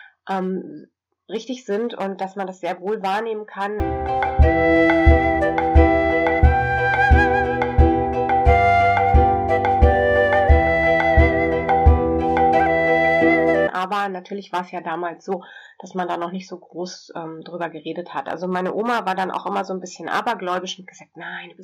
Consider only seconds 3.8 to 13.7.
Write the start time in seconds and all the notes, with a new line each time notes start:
Already playing: C3 C4 E4 G4 C5 E5 G5
4.06 E4 C5 E5 G5, bombo rim
4.23 E4 C5 G5, bombo rim
4.39 E3 E4 G4 B4 E5 G5, bombo low
4.74 E4 B4 E5 G5
4.90 E4 B4 G5, bombo rim
5.06 B3 E4 G4 B4 E5 G5, bombo low
5.41 E4 B4 D5 E5 G5
5.58 E4 B4 G5, bombo rim
5.74 B3 E4 G4 B4 E5 G5, bombo rim, bombo low
6.10 E4 B4 E5 G5, bombo rim
6.27 E4 B4 G5, bombo rim
6.42 B2 E4 B4 E5 G5, bombo low
6.77 E4 B4 E5 G5
6.94 E4 B4 G5, bombo rim
7.11 B3 E4 G4 B4 E5 G5, bombo low
7.43 E4 B4 E5 G5
7.61 E4 B4 G5, bombo rim
7.78 B3 E4 G4 B4 E5 G5, bombo rim, bombo low
8.13 E4 B4 E5 G5, bombo rim
8.29 E4 B4 G5, bombo rim
8.45 G2 F4 G4 B4 D5 F5 G5, bombo low
8.79 F4 B4 D5 G5
8.97 F4 B4 G5, bombo rim
9.14 B3 F4 G4 B4 D5 G5, bombo low
9.48 F4 B4 D5 E5 G5
9.65 F4 B4 G5, bombo rim
9.82 B3 F4 G4 B4 D5 G5, bombo rim, bombo low
10.15 F4 B4 D5 G5, bombo rim
10.33 F4 B4 G5, bombo rim
10.48 E2 E4 B4 E5 G5, bombo low
10.67 bombo rim
10.83 E4 B4 E5 G5, bombo rim
11.00 E4 B4 G5, bombo rim
11.17 B3 E4 G4 B4 E5 G5, bombo rim, bombo low
11.51 E4 B4 E5 G5, bombo rim
11.68 E4 B4 G5, bombo rim
11.86 B3 E4 G4 B4 E5 G5, bombo rim, bombo low
12.19 E4 B4 E5 G5
12.37 E4 B4 G5, bombo rim
12.52 E2 E4 G4 B4 E5 G5
12.60 G5
12.67 E5
12.86 E4 B4 E5 G5
13.04 E4 B4 G5
13.20 B3 E4 G4 B4 E5 G5
13.47 E5
13.54 E4 B4 D5 E5 G5